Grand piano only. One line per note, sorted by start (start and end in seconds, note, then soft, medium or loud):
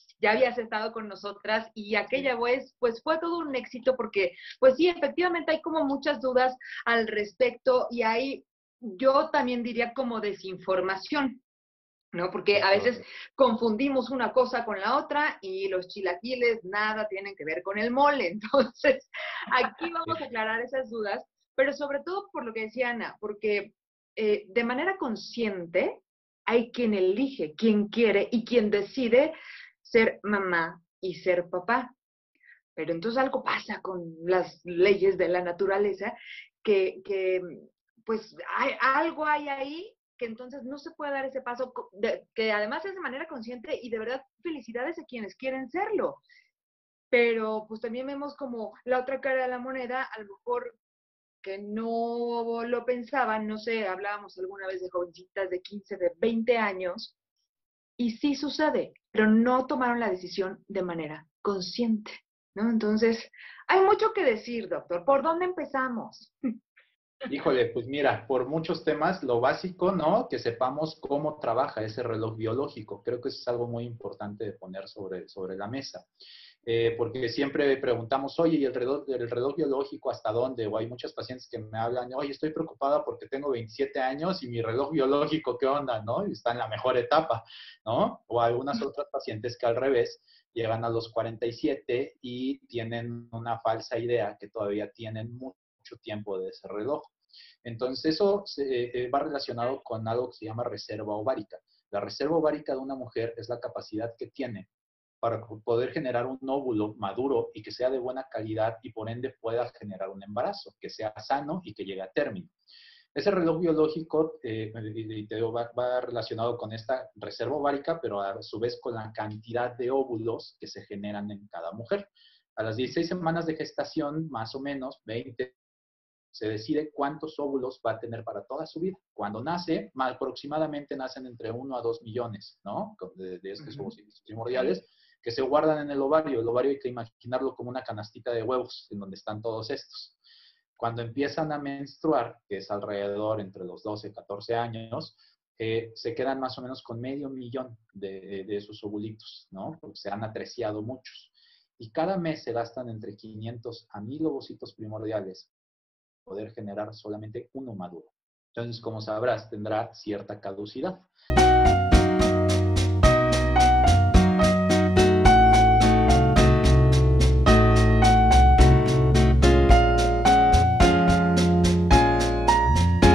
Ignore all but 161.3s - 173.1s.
161.37 161.65 F#5 loud
161.65 162.16 F5 medium
162.20 162.72 D#5 medium
163.03 163.60 D#5 medium
163.56 163.83 F#5 medium
163.84 164.42 F5 medium
164.39 164.92 D#5 medium
165.25 165.51 F#5 loud
165.53 166.10 F#5 medium
166.08 166.37 F5 medium
166.36 166.88 D#5 medium
167.46 168.04 D#5 loud
168.02 168.29 F#5 medium
168.31 169.10 F#5 medium
169.70 170.27 F5 loud
170.25 170.82 F#5 loud
170.80 171.06 F5 loud
171.08 171.59 F5 medium
171.91 172.48 G#5 loud
172.48 173.04 A#5 medium
173.03 173.15 G#5 loud